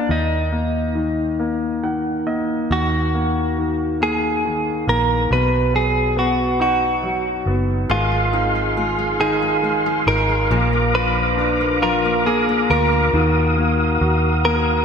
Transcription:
Already playing: grand piano A#3, clean electric guitar D4
0.09 fingered electric bass D#2, grand piano D#3, clean electric guitar D#4
0.52 grand piano A#3
0.95 grand piano D#3
1.39 grand piano A#3
1.83 grand piano D#3 F#5
2.27 grand piano A#3 D#5
2.71 fingered electric bass D#2, grand piano D#3, clean electric guitar F#4
3.14 grand piano A#3
3.58 grand piano D#3
4.01 grand piano A#3, clean electric guitar G#4
4.45 grand piano D#3
4.87 fingered electric bass A#1, grand piano A#3, clean electric guitar A#4
5.31 fingered electric bass B1, grand piano B2, clean electric guitar B4
5.74 grand piano F#3, clean electric guitar G#4
6.17 grand piano B3, clean electric guitar F#4
6.60 grand piano D#4, clean electric guitar F#4
7.03 grand piano F#3
7.46 fingered electric bass F#1, grand piano B3
7.89 fingered electric bass G#1, steel-string acoustic guitar D#3, grand piano G#3, clean electric guitar F4, tonewheel organ G#4 F5 C6
8.12 steel-string acoustic guitar G#3
8.33 steel-string acoustic guitar C4, grand piano D#4
8.55 steel-string acoustic guitar G#3
8.77 grand piano G#3, steel-string acoustic guitar F4
8.99 steel-string acoustic guitar G#3
9.20 steel-string acoustic guitar D#3, grand piano D#4, clean electric guitar G#4
9.42 steel-string acoustic guitar G#3
9.63 grand piano G#3, steel-string acoustic guitar C4
9.86 steel-string acoustic guitar G#3
10.07 fingered electric bass G#1, grand piano D#4, steel-string acoustic guitar F4, clean electric guitar A#4
10.29 steel-string acoustic guitar G#3
10.50 fingered electric bass A#1, grand piano A#2, steel-string acoustic guitar F3, tonewheel organ A#5 D6
10.73 steel-string acoustic guitar A#3
10.94 steel-string acoustic guitar D4, grand piano F4, clean electric guitar B4
11.37 grand piano D4, steel-string acoustic guitar F4
11.61 steel-string acoustic guitar A#3
11.82 steel-string acoustic guitar F3, grand piano F4, clean electric guitar F4 A#4
12.05 steel-string acoustic guitar A#3
12.25 grand piano A#3, steel-string acoustic guitar D4, clean electric guitar G#4
12.49 steel-string acoustic guitar A#3
12.70 fingered electric bass D2, grand piano F4, steel-string acoustic guitar F4, clean electric guitar A#4
12.93 steel-string acoustic guitar A#3
13.13 fingered electric bass D#2, grand piano D#3, tonewheel organ F#4 F5 D#6
13.57 grand piano A#3
14.01 fingered electric bass D#2, grand piano F#4
14.45 grand piano A#3, clean electric guitar A#4

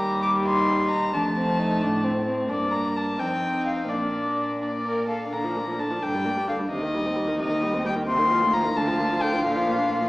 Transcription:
Already playing: cello D#2, viola G3, violin G4 A#5
0.22 violin D6
0.46 violin D#4 C6
0.91 violin A#5
1.13 cello F2, viola A3, violin D4 A5
1.37 violin C4
1.59 violin D#4
1.82 cello A2, violin D4
2.04 violin C4
2.26 violin C4
2.49 cello G2, viola A#3, violin D4 D5
2.72 violin A#5
2.97 violin A5
3.19 cello F2, viola C4, violin D#4 G5
3.67 violin F5
3.89 cello A#2, viola A#3, violin D4 D5
4.61 violin D4 D5
4.85 violin A#4
5.08 violin A4 F5
5.32 cello A#2, viola D3, violin D4 A#5
5.44 viola F3
5.56 viola A#3
5.67 viola F3
5.79 viola D3, violin A5
5.91 viola F3
6.01 cello G2, viola D3, violin G5
6.15 viola G3
6.25 viola A#3
6.37 viola G3
6.48 viola D3, violin F5
6.59 viola G3
6.70 cello D#2, viola C3, violin D#4 D#5
6.83 viola D#3
6.95 viola G3
7.06 viola C4
7.16 viola G3
7.28 viola D#3
7.40 cello D#2, viola C3, violin D#5
7.51 viola D#3
7.62 viola G3
7.74 viola C4
7.85 viola G3, violin G5
7.96 viola D#3
8.07 cello D#2, viola C3, violin F4 C6
8.18 viola D#3
8.30 viola F3
8.42 viola A3
8.53 viola F3, violin A#5
8.65 viola D#3
8.76 cello D2, viola D3, violin A5
8.87 viola F3
8.99 viola A#3
9.11 viola F3
9.22 viola D3, violin G5
9.33 viola F3
9.44 cello A#2, viola D3, violin F5
9.56 viola F3
9.67 viola A#3
9.78 viola D4
9.89 viola A#3
10.01 viola F3

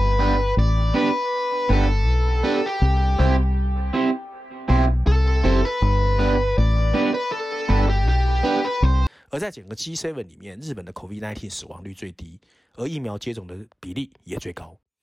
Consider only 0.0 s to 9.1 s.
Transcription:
Already playing: fingered electric bass G1, lead electric guitar B4
0.19 clean electric guitar B3 D4 G4 B4
0.57 fingered electric bass A1, lead electric guitar D5
0.94 clean electric guitar B3 D4 G4 B4, lead electric guitar B4
1.69 fingered electric bass G1, clean electric guitar B3 D4 G4 B4, lead electric guitar A4
1.88 muted clean electric guitar stroke
2.07 fingered electric bass B1
2.43 clean electric guitar B3 D4 G4 B4
2.66 lead electric guitar G4
2.82 fingered electric bass C2
3.18 fingered electric bass C2, clean electric guitar C4 E4 G4 C5
3.93 clean electric guitar C4 E4 G4 C5
4.68 fingered electric bass B1, clean electric guitar C4 E4 G4 C5
4.87 muted clean electric guitar stroke
5.07 fingered electric bass C2, lead electric guitar A4
5.44 fingered electric bass F#1, clean electric guitar C4 E4 G4 C5
5.65 lead electric guitar B4
5.82 fingered electric bass G1
6.19 clean electric guitar B3 D4 G4 B4
6.58 fingered electric bass A1, lead electric guitar D5
6.94 clean electric guitar B3 D4 G4 B4
7.14 lead electric guitar B4
7.32 lead electric guitar A4
7.69 fingered electric bass G1, clean electric guitar B3 D4 G4 B4
7.87 lead electric guitar G4, muted clean electric guitar stroke
8.07 fingered electric bass B1, lead electric guitar G4
8.43 clean electric guitar B3 D4 G4 B4
8.65 lead electric guitar B4
8.82 fingered electric bass C2, lead electric guitar C5

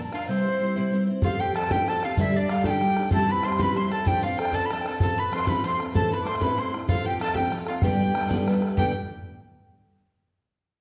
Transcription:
Already playing: twelve-string acoustic guitar F3
0.00 twelve-string acoustic guitar A#3 D4 A#4
0.12 twelve-string acoustic guitar F3 A#3 D4 A#4, mandolin F4, flute F5, fiddle F5, bodhran
0.27 twelve-string acoustic guitar C3 G3 C4 E4 C5, mandolin C4, flute C5, fiddle C5
0.45 twelve-string acoustic guitar C4 E4 C5
0.60 twelve-string acoustic guitar G3 C4 E4 C5
0.76 twelve-string acoustic guitar C3 G3 C4 E4 C5
0.91 twelve-string acoustic guitar G3 C4 E4 C5
1.07 twelve-string acoustic guitar C4 E4 C5
1.22 twelve-string acoustic guitar F3 C4 G4 A4, mandolin F4, fiddle F5, flute F5, bodhran
1.39 twelve-string acoustic guitar C4 G4 A4, mandolin G4, fiddle G5, flute G5
1.53 twelve-string acoustic guitar F3 C4 G4 A4, mandolin A4, fiddle A5, flute A5, bodhran
1.63 bodhran
1.69 twelve-string acoustic guitar F3 C4 G4 A4, mandolin G4, flute G5, fiddle G5, bodhran
1.86 twelve-string acoustic guitar F3 C4 G4, mandolin A4, flute A5, fiddle A5, bodhran
1.90 twelve-string acoustic guitar A4
2.02 twelve-string acoustic guitar C4 G4 A4, mandolin F4, flute F5, fiddle F5, bodhran
2.17 twelve-string acoustic guitar G2 D3 G3 D4 G4 A4, mandolin E4, flute E5, fiddle E5, bodhran
2.34 twelve-string acoustic guitar G3 D4 G4 A4, mandolin D4, flute D5, fiddle D5
2.49 twelve-string acoustic guitar G3 D4 G4 A4, mandolin F4, fiddle F5, flute F5, bodhran
2.57 bodhran
2.64 twelve-string acoustic guitar G2 D3 G3 D4 G4 A4, mandolin G4, fiddle G5, flute A5, bodhran
2.70 flute G5
2.81 twelve-string acoustic guitar G3 D4 G4 A4, bodhran
2.96 twelve-string acoustic guitar G3 D4 G4 A4, bodhran
3.11 twelve-string acoustic guitar C3 G3 C4 E4 G4, mandolin A4, fiddle A5, flute A5, bodhran
3.27 twelve-string acoustic guitar C4 E4 G4, mandolin B4, fiddle B5
3.32 flute B5
3.43 twelve-string acoustic guitar G3 C4 E4 G4, mandolin C5, fiddle C6, flute C6, bodhran
3.52 bodhran
3.56 twelve-string acoustic guitar C4 E4 G4, mandolin B4, fiddle B5 C6, bodhran
3.60 twelve-string acoustic guitar C3 G3, flute B5
3.75 twelve-string acoustic guitar G3 C4 E4 G4, mandolin C5, flute C6, fiddle C6, bodhran
3.89 twelve-string acoustic guitar E4 G4, mandolin A4, fiddle A5 B5, flute A5, bodhran
3.94 twelve-string acoustic guitar C4
4.05 twelve-string acoustic guitar F3 C4 D4 A4, mandolin G4, flute G5, fiddle G5, bodhran
4.21 twelve-string acoustic guitar C4 D4 A4, mandolin F4, fiddle F5, flute F5
4.36 twelve-string acoustic guitar F3 C4 D4 A4, fiddle G5, flute G5, bodhran
4.45 bodhran
4.52 twelve-string acoustic guitar F3 C4 D4 A4, mandolin A4, fiddle A5, flute A5, bodhran
4.66 flute B5
4.70 twelve-string acoustic guitar F3 C4 D4 A4, mandolin A4, fiddle A5, flute A5, bodhran
4.81 twelve-string acoustic guitar A4, flute G5
4.86 twelve-string acoustic guitar C4 D4, mandolin A4, flute A5, bodhran
4.99 twelve-string acoustic guitar F3 C4 F4 A4, fiddle A5, flute A5, bodhran
5.03 mandolin A4
5.16 twelve-string acoustic guitar C4 F4 A4, mandolin B4, fiddle B5, flute B5
5.31 twelve-string acoustic guitar F3 C4 F4 A4, fiddle C6, flute C6, bodhran
5.40 mandolin C5, bodhran
5.46 twelve-string acoustic guitar F3 C4 F4 A4, mandolin B4, fiddle B5, flute B5, bodhran
5.63 twelve-string acoustic guitar F3 C4 F4 A4, mandolin C5, fiddle C6, flute C6, bodhran
5.79 twelve-string acoustic guitar C4 F4 A4, bodhran
5.94 twelve-string acoustic guitar A2 E3 A3 C4 E4 A4, mandolin A4, fiddle A5, flute A5, bodhran
6.10 twelve-string acoustic guitar A3 C4 E4 A4, mandolin B4, fiddle B5, flute B5
6.23 twelve-string acoustic guitar A3 C4 E4, fiddle C6 D6, bodhran
6.27 twelve-string acoustic guitar A4, mandolin C5, flute C6
6.35 flute C6, bodhran
6.40 twelve-string acoustic guitar A2 E3 A3 C4 E4 A4, mandolin B4, fiddle B5, flute B5, bodhran
6.57 twelve-string acoustic guitar A3 C4 E4 A4, mandolin C5, fiddle C6, flute C6, bodhran
6.72 twelve-string acoustic guitar A3 C4 E4 A4, bodhran
6.88 twelve-string acoustic guitar F3 C4 F4 A4, mandolin F4, fiddle F5, flute F5, bodhran
7.04 twelve-string acoustic guitar C4 F4 A4, mandolin G4, fiddle G5, flute G5
7.19 twelve-string acoustic guitar F3 C4 F4 A4, mandolin A4, fiddle A5, flute A5, bodhran
7.29 bodhran
7.34 twelve-string acoustic guitar F3 C4 F4 A4, mandolin G4, fiddle G5, flute G5, bodhran
7.51 twelve-string acoustic guitar F3 C4 F4 A4, bodhran
7.66 twelve-string acoustic guitar C4 F4 A4, mandolin F4, flute F5, fiddle F5, bodhran
7.82 twelve-string acoustic guitar G2 D3 G3 B3 D4 A4, mandolin G4, flute G5, fiddle G5, bodhran
7.99 twelve-string acoustic guitar G3 B3 D4 A4
8.13 twelve-string acoustic guitar G3 B3 D4 A4, bodhran
8.23 bodhran
8.28 twelve-string acoustic guitar G2 D3 G3 B3 D4 A4, bodhran
8.46 twelve-string acoustic guitar G3 B3 D4 A4, bodhran
8.61 twelve-string acoustic guitar G3 B3 D4 A4, bodhran
8.76 twelve-string acoustic guitar G2 D3 G3 B3 D4 A4, mandolin G4, flute G5, fiddle G5, bodhran

